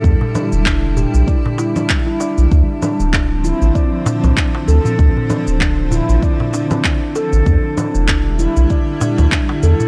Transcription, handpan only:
X:1
M:4/4
L:1/16
Q:"Swing 16ths" 1/4=97
K:Dm
V:1 name="Handpan"
D z D2 D z G z d z E D z E d z | D z D2 D z E2 d z D2 D2 A z | D z D2 D z E2 d z D2 D2 A z | D z D2 D z E2 d z D2 D2 A z |]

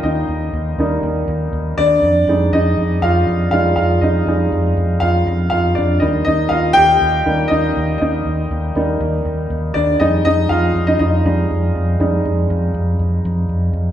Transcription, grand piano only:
X:1
M:4/4
L:1/16
Q:1/4=120
K:Fdor
V:1 name="Grand piano"
[Ee]12 z2 [Dd]2- | [Dd]4 [Ee]4 [Ff]4 [Ff]2 [Ff]2 | [Ee]6 z2 [Ff]4 [Ff]2 [Dd]2 | e2 [Ee]2 [Ff]2 [Gg]6 [Ee]4 |
[Ee]12 z2 [Dd]2 | [Ee]2 [Ee]2 [Ff]3 [Ee] [Ee]8- | [Ee]12 z4 |]
V:2 name="Grand piano" clef=bass
z6 [G,B,E]8- [G,B,E]2 | z2 [G,A,E]8- [G,A,E]2 [G,A,E]2 z2 | z2 [G,A,E]2 z12 | [G,B,E]2 z8 [G,B,E]2 z4 |
z6 [G,B,E]2 z8 | [G,A,]2 z8 [G,A,E]2 z4 | [G,A,E]2 z12 z2 |]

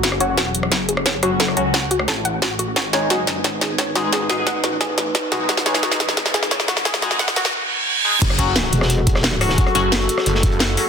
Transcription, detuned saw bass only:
X:1
M:4/4
L:1/8
Q:1/4=176
K:F#dor
V:1 name="Detuned saw bass" clef=bass
F,,,2 E,,,2 F,,,4- | F,,, C,,3 A,,,3 A,,, | G,,,2 F,,,2 G,,,4- | G,,, A,,,4- A,,, z B,,, |
G,,,2 F,,,2 G,,,4- | G,,, G,,,2 z4 z | F,,,3 z4 z | z F,,,2 z F,,,3 z |]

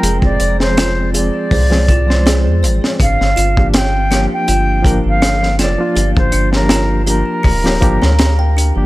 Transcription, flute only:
X:1
M:4/4
L:1/16
Q:"Swing 16ths" 1/4=81
K:Gphr
V:1 name="Flute"
B d2 c3 d8- d z | f4 g3 g4 f3 d2- | d c2 B3 B8- B z |]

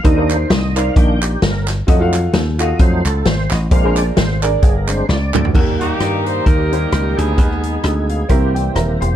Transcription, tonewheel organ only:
X:1
M:4/4
L:1/8
Q:"Swing" 1/4=131
K:Eb
V:1 name="Tonewheel organ"
e c e f g G B z | z3 e c =A c e | f d c z (3A B c d2 | z8 |
z6 B c |]
V:2 name="Tonewheel organ"
[E,B,D] z3 [E,B,D] z3 | [_G,=A,E] z3 [G,A,E] z3 | [A,CD] z4 [A,CD] z2 | [E,G,B,_G=G]8 |
[A,_CEGA]4 [D,=E,B,=CG]4 |]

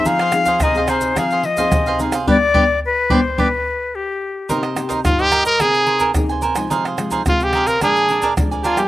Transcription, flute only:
X:1
M:4/4
L:1/8
Q:1/4=108
K:Cm
V:1 name="Flute"
f2 e c f e2 z | d2 =B c B2 G2 | z8 | z8 |]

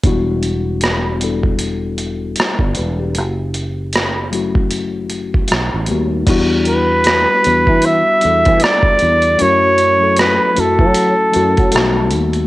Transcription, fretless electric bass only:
X:1
M:4/4
L:1/16
Q:"Swing 16ths" 1/4=77
K:Edor
V:1 name="Fretless electric bass" clef=bass
E,,,12 z G,,, E,,,2 | F,,,12 B,,, A,,, ^D,,2 | E,,4- E,, z E,, E,2 z E,, E, z2 E,,2 | F,,4- F,, z F,, F,2 z F,, F, B,,,2 ^D,,2 |]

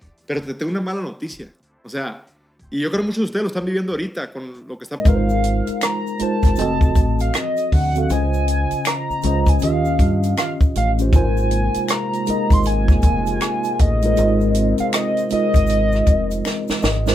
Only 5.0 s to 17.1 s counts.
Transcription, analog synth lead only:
X:1
M:4/4
L:1/16
Q:"Swing 16ths" 1/4=79
K:Ab
V:1 name="Analog synth lead"
f4 b2 =a4- a f e2 _g2 | a4 b3 a f4 f2 f2 | a4 b3 c' a6 e2- | e3 f e2 e8 z2 |]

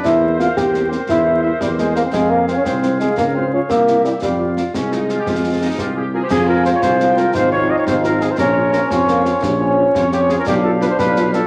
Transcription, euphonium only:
X:1
M:6/8
L:1/16
Q:3/8=115
K:Fm
V:1 name="Euphonium"
=E4 F2 G4 C2 | =E4 E2 G,2 A,2 B, C | A,2 B,2 C D C4 A,2 | B,2 C2 D2 B,4 G,2 |
G,4 z2 A,6- | A,8- A,2 z2 | F12 | E12 |
D6 C2 B,2 C2 | D12 | =D12 |]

